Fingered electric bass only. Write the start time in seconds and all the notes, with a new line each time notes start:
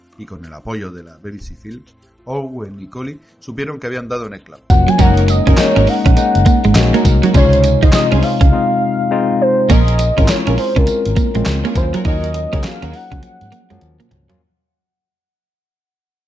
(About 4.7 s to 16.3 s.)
4.70 F1
4.99 F#1
5.47 F#1
5.77 G#1
6.06 A#1
6.35 F#1
6.65 G#1
6.76 A#1
7.05 C2
7.35 C#2
7.83 C#2
7.93 muted fingered electric bass stroke
8.12 C2
8.41 C#2
9.70 A#1
10.18 G#1
10.29 muted fingered electric bass stroke
10.47 A#1
10.76 C#2
11.06 G#1
11.35 A#1
11.46 C#2
11.76 D#2
12.05 D#2
12.53 C#2
12.64 muted fingered electric bass stroke
12.82 D#2
13.12 C#2
13.41 G#2
13.71 F#2
13.82 D#2
14.11 C#2